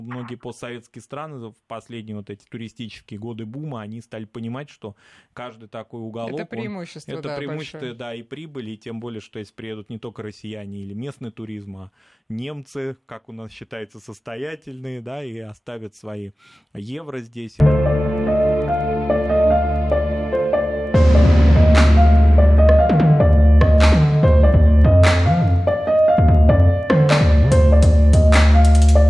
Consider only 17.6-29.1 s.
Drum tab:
HH |------------------------------------------------|------------------------------------------------|------------------------------------------------|------------------------------------------------|
CP |------------------------------------------------|------------------------------------------------|------------------------x-----------------------|------------------------------------x-----------|
SD |------------------------------------------------|------------------------------------------------|------------------------------------------------|---r--------------------------r-----------------|

HH |------------------------------------------------|------------------------------------------------|x--------x--------x-----x--------x--x-x-x-------|
CP |------------------------x-----------------------|------------------------------------x-----------|------------------------x-----------------------|
SD |------------------------------------------------|------------------------------r-----------------|------------------------------------------------|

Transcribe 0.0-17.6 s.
многие постсоветские страны в последние вот эти туристические годы бума, они стали понимать, что каждый такой уголок... Это преимущество, он, Это да, преимущество, большое. да, и прибыли, и тем более, что если приедут не только россияне или местный туризм, а немцы, как у нас считается, состоятельные, да, и оставят свои евро здесь,